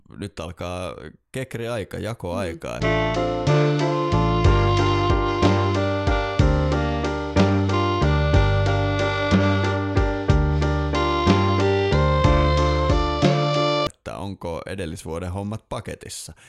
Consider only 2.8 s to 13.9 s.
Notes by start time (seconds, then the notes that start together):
Already playing: A1
2.82 A3 D4 F4 A4 D5, ride
3.14 C4 D4 F4 A4 F5, ride
3.47 D3 F3 A3 D4 F4 A4 D5, ride
3.79 D4 F4 A4 C5, ride
4.12 A1 D4 F4 A4 D5, ride
4.44 G1 G2 G3 A#3 D4 G4 A#4 D5, kick, ride
4.77 D4 G4 A#4 F5, ride
5.10 D4 G4 A#4 D5, kick, ride
5.42 G2 G3 A#3 D4 G4 A#4 D5, snare, ride
5.75 D4 G4 A#4 D5, ride
6.07 D4 G4 A#4 F5, kick, ride
6.39 D2 C4 D4 G4 A#4 D5, kick, ride
6.71 A#3 D4 G4 A#4 D5, ride
7.03 D4 G4 A#4 D5, ride
7.36 G2 G3 A#3 D4 G4 A#4 D5, snare, ride
7.68 D4 G4 A#4 D5, ride
7.73 F4
8.01 D2 D4 G4 A#4 D5, ride
8.33 G1 D4 G4 A#4 D5, kick, ride
8.66 D4 G4 A#4 F5, ride
8.99 D4 G4 A#4 D5, ride
9.31 G2 G3 A#3 D4 G4 A#4 D5, snare, ride
9.63 D4 G4 A#4 D5, ride
9.95 D4 G4 A#4 D5, kick, ride
10.28 D2 D4 G4 A#4 D5, kick, ride
10.61 D4 G4 A#4 D5, ride
10.93 D4 F4 G4 A#4 D5, ride
11.26 G2 G3 A#3 D4 G4 A#4 D5, snare, ride
11.58 D4 G4 A#4 D5, ride
11.91 D2 D4 G4 A#4 C5 D5, ride
12.24 D2 D3 F3 A3 D4 F4 A4 D5, kick, ride
12.57 D4 F4 A4 D5, ride
12.89 D4 F4 A4 D5, kick, ride
13.22 D3 F3 A3 D4 F4 A4 D5 F5, snare, ride
13.54 D4 F4 A4 D5, ride